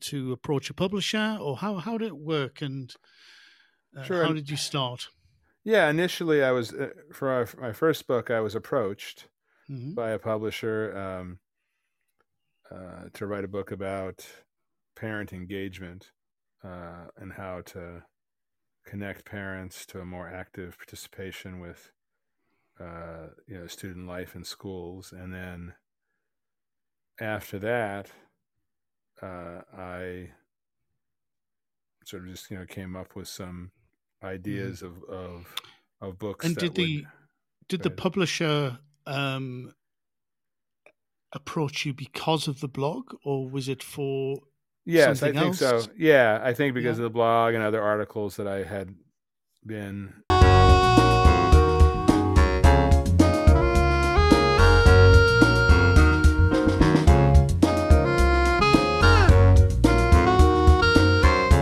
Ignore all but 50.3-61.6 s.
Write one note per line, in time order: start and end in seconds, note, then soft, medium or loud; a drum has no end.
50.30 52.37 F#4 loud
50.41 50.72 F#1 loud
50.41 50.64 F#2 medium
50.41 50.74 C#4 medium
50.41 50.74 F#4 medium
50.41 50.75 A#4 loud
50.41 kick loud
50.41 closed hi-hat loud
50.69 kick medium
50.69 closed hi-hat medium
50.83 51.14 A#1 medium
50.83 closed hi-hat medium
50.97 51.30 C#4 medium
50.97 51.30 F#4 medium
50.97 51.30 A#4 medium
50.97 snare loud
50.97 closed hi-hat medium
51.11 snare soft
51.11 closed hi-hat medium
51.25 51.46 G#1 loud
51.25 51.47 F2 medium
51.25 kick medium
51.25 closed hi-hat medium
51.52 51.83 D#2 loud
51.52 52.32 D#3 medium
51.52 51.85 D#4 medium
51.52 51.86 F#4 medium
51.52 51.86 A#4 loud
51.52 kick loud
51.52 closed hi-hat medium
51.67 snare soft
51.79 kick loud
51.79 snare soft
51.79 closed hi-hat medium
51.94 52.05 F2 medium
52.08 52.29 F#2 medium
52.08 52.41 D#4 medium
52.08 52.41 F#4 medium
52.08 52.41 G#4 loud
52.08 snare loud
52.08 closed hi-hat medium
52.36 52.57 C2 medium
52.36 52.58 F#2 medium
52.36 kick medium
52.36 closed hi-hat medium
52.64 52.95 C#2 loud
52.64 52.86 F2 medium
52.64 53.43 C#3 medium
52.64 52.97 C#4 loud
52.64 52.97 F4 loud
52.64 52.97 G#4 loud
52.64 kick loud
52.64 closed hi-hat loud
52.91 kick medium
52.91 closed hi-hat medium
53.05 53.26 F2 medium
53.05 closed hi-hat medium
53.18 53.45 C#4 medium
53.18 53.52 D#4 medium
53.18 53.45 F4 medium
53.18 53.47 G#4 medium
53.18 snare loud
53.18 closed hi-hat medium
53.33 snare soft
53.33 closed hi-hat medium
53.47 53.57 C#2 loud
53.47 54.26 C#3 medium
53.47 54.13 C#4 medium
53.47 54.13 F4 medium
53.47 54.14 A#4 medium
53.47 kick loud
53.47 closed hi-hat medium
53.54 53.63 E4 medium
53.61 53.71 C2 medium
53.61 54.18 F4 medium
53.75 54.06 C#2 medium
53.75 closed hi-hat medium
53.90 snare soft
54.03 snare soft
54.03 closed hi-hat medium
54.16 54.27 D#2 medium
54.16 54.60 G#4 loud
54.30 54.51 C#2 loud
54.30 54.63 C#4 medium
54.30 54.63 F4 medium
54.30 54.64 A#4 medium
54.30 snare loud
54.30 closed hi-hat medium
54.58 54.79 F1 medium
54.58 54.80 G#2 medium
54.58 56.80 A#4 loud
54.58 open hi-hat medium
54.85 55.17 F#1 loud
54.85 55.08 F#2 medium
54.85 55.19 C#4 medium
54.85 55.19 F#4 medium
54.85 55.19 A#4 loud
54.85 kick loud
54.85 closed hi-hat loud
55.13 kick medium
55.13 closed hi-hat medium
55.27 55.58 A#1 medium
55.27 closed hi-hat medium
55.40 55.74 C#4 medium
55.40 55.74 F#4 medium
55.40 55.74 A#4 medium
55.40 snare loud
55.40 closed hi-hat medium
55.55 snare soft
55.55 closed hi-hat medium
55.68 55.90 F#1 medium
55.68 55.91 F2 medium
55.68 55.80 A#3 medium
55.68 55.80 F#4 medium
55.68 55.80 C#5 medium
55.68 kick loud
55.68 closed hi-hat medium
55.96 56.17 D#2 loud
55.96 56.76 D#3 medium
55.96 56.14 F#3 loud
55.96 56.29 D#4 medium
55.96 56.14 D#4 loud
55.96 56.30 F#4 medium
55.96 56.14 A#4 loud
55.96 56.30 A#4 medium
55.96 kick loud
55.96 closed hi-hat medium
56.11 snare soft
56.24 muted upright bass stroke medium
56.24 kick medium
56.24 snare soft
56.24 closed hi-hat medium
56.38 56.48 F2 medium
56.51 56.85 D#4 medium
56.51 56.85 F#4 medium
56.51 56.85 C5 loud
56.51 muted upright bass stroke soft
56.51 snare medium
56.66 56.76 F#2 medium
56.66 snare medium
56.80 57.02 F#2 medium
56.80 57.00 D#3 loud
56.80 snare medium
56.95 snare medium
57.07 57.38 C#2 loud
57.07 57.30 F2 medium
57.07 57.86 C#3 medium
57.07 57.40 C#4 loud
57.07 57.40 F4 loud
57.07 57.40 G#4 loud
57.07 kick loud
57.07 closed hi-hat loud
57.35 kick medium
57.35 closed hi-hat medium
57.49 57.80 F2 medium
57.49 closed hi-hat medium
57.62 57.88 C#4 medium
57.62 58.06 D#4 medium
57.62 57.89 F4 medium
57.62 57.90 G#4 medium
57.62 snare loud
57.62 closed hi-hat medium
57.77 snare soft
57.77 closed hi-hat medium
57.90 58.11 C#2 medium
57.90 58.70 F3 medium
57.90 58.57 C#4 medium
57.90 58.57 F4 medium
57.90 58.57 A#4 medium
57.90 kick loud
57.90 closed hi-hat medium
58.05 58.60 F4 medium
58.18 58.49 C2 medium
58.18 closed hi-hat medium
58.33 snare soft
58.45 snare soft
58.45 closed hi-hat medium
58.59 58.70 C#2 medium
58.59 58.99 G#4 loud
58.73 58.94 D#2 loud
58.73 59.07 C#4 medium
58.73 59.07 F4 medium
58.73 59.07 C5 medium
58.73 snare loud
58.73 closed hi-hat medium
59.01 59.22 F1 medium
59.01 59.24 G#2 medium
59.01 59.28 A#4 loud
59.01 open hi-hat medium
59.28 59.60 F#1 loud
59.28 59.51 F#2 medium
59.28 59.62 C#4 loud
59.28 59.62 F#4 loud
59.28 59.62 A#4 loud
59.28 kick loud
59.28 closed hi-hat loud
59.56 kick medium
59.56 closed hi-hat medium
59.70 60.01 A#1 medium
59.70 closed hi-hat medium
59.84 60.17 F#3 medium
59.84 60.17 C#4 medium
59.84 60.24 F4 medium
59.84 60.18 A#4 medium
59.84 snare loud
59.84 closed hi-hat medium
59.98 snare soft
59.98 closed hi-hat medium
60.12 60.33 G#1 loud
60.12 60.34 F2 medium
60.12 kick loud
60.12 closed hi-hat medium
60.26 60.78 F#4 medium
60.39 60.70 D#2 loud
60.39 61.19 D#3 medium
60.39 60.73 D#4 medium
60.39 60.73 F#4 medium
60.39 60.73 A#4 medium
60.39 kick loud
60.39 closed hi-hat medium
60.54 snare soft
60.67 kick loud
60.67 snare soft
60.67 closed hi-hat medium
60.81 60.92 F2 medium
60.81 61.24 A#4 loud
60.95 61.16 F#2 medium
60.95 61.29 D#4 medium
60.95 61.29 F#4 medium
60.95 61.29 C5 medium
60.95 snare loud
60.95 closed hi-hat medium
61.23 61.44 C2 medium
61.23 61.45 F#2 medium
61.23 61.51 C5 loud
61.23 kick medium
61.23 closed hi-hat medium
61.51 61.61 C#2 loud
61.51 61.61 F2 medium
61.51 61.61 C#3 medium
61.51 61.61 C#4 loud
61.51 61.61 F4 medium
61.51 61.61 G#4 loud
61.51 kick loud
61.51 closed hi-hat loud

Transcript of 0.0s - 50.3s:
to approach a publisher, or how how did it work, and uh, sure. how did you start? Yeah, initially I was uh, for our, my first book. I was approached mm-hmm. by a publisher um, uh, to write a book about parent engagement uh, and how to connect parents to a more active participation with uh, you know student life in schools and then after that uh, i sort of just you know came up with some ideas mm. of, of of books and did the did the publisher um, approach you because of the blog or was it for Yes, I think else? so. Yeah, I think because yeah. of the blog and other articles that I had been